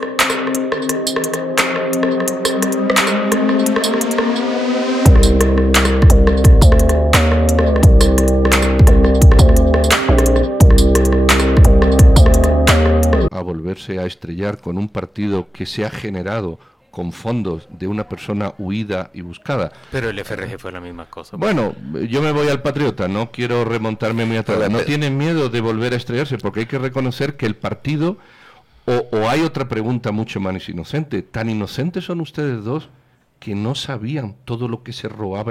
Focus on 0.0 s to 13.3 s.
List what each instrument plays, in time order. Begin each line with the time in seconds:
Already playing: ambient pad C4 G4 D#5, riser
0.03 cross-stick
0.20 clap, closed hi-hat
0.30 cross-stick, tambourine
0.47 cross-stick
0.55 closed hi-hat
0.72 cross-stick
0.89 cross-stick, closed hi-hat
1.07 tambourine
1.16 cross-stick
1.24 closed hi-hat
1.34 cross-stick, closed hi-hat
1.58 cross-stick, clap, closed hi-hat
1.76 cross-stick
1.93 closed hi-hat
2.03 cross-stick
2.20 cross-stick
2.28 closed hi-hat
2.45 cross-stick, tambourine
2.62 cross-stick, closed hi-hat
2.72 closed hi-hat
2.90 cross-stick
2.97 clap, closed hi-hat
3.07 cross-stick, tambourine
3.32 cross-stick, closed hi-hat
3.49 cross-stick
3.66 closed hi-hat
3.76 cross-stick
3.84 tambourine
3.94 cross-stick
4.01 closed hi-hat
4.11 closed hi-hat
4.18 cross-stick
5.05 808-style bass C2, ambient pad C4 G4 D5, kick, closed hi-hat
5.16 cross-stick
5.23 tambourine
5.41 cross-stick, closed hi-hat
5.58 cross-stick
5.75 clap, closed hi-hat
5.85 cross-stick, tambourine
6.02 kick, cross-stick
6.10 808-style bass C2, closed hi-hat
6.27 cross-stick
6.44 kick, cross-stick, closed hi-hat
6.62 808-style bass D2, kick, tambourine
6.72 cross-stick
6.79 closed hi-hat
6.89 cross-stick, closed hi-hat
7.14 808-style bass D#2, cross-stick, clap, closed hi-hat
7.32 cross-stick
7.49 closed hi-hat
7.59 808-style bass D2, cross-stick
7.76 cross-stick
7.83 808-style bass C2, kick, closed hi-hat
8.01 cross-stick, tambourine
8.18 cross-stick, closed hi-hat
8.28 closed hi-hat
8.45 cross-stick
8.52 clap, closed hi-hat
8.62 cross-stick, tambourine
8.79 kick
8.87 808-style bass C2, cross-stick, closed hi-hat
9.04 cross-stick
9.21 kick, closed hi-hat
9.32 cross-stick
9.39 808-style bass D2, kick, tambourine
9.49 cross-stick
9.56 closed hi-hat
9.74 cross-stick
9.84 tambourine
9.91 cross-stick, clap, closed hi-hat
10.08 808-style bass A#1
10.18 cross-stick, closed hi-hat
10.26 closed hi-hat
10.36 cross-stick
10.60 808-style bass C2, ambient pad D#5, kick, closed hi-hat
10.70 cross-stick
10.78 tambourine
10.95 cross-stick, closed hi-hat
11.05 closed hi-hat
11.12 cross-stick
11.30 clap, closed hi-hat
11.40 cross-stick, tambourine
11.57 kick, cross-stick
11.64 808-style bass C2, closed hi-hat
11.82 cross-stick
11.99 kick, cross-stick, closed hi-hat
12.16 808-style bass D2, kick, tambourine
12.26 cross-stick
12.34 closed hi-hat
12.44 cross-stick, closed hi-hat
12.68 808-style bass D#2, cross-stick, clap, closed hi-hat
12.86 cross-stick
13.03 closed hi-hat
13.13 cross-stick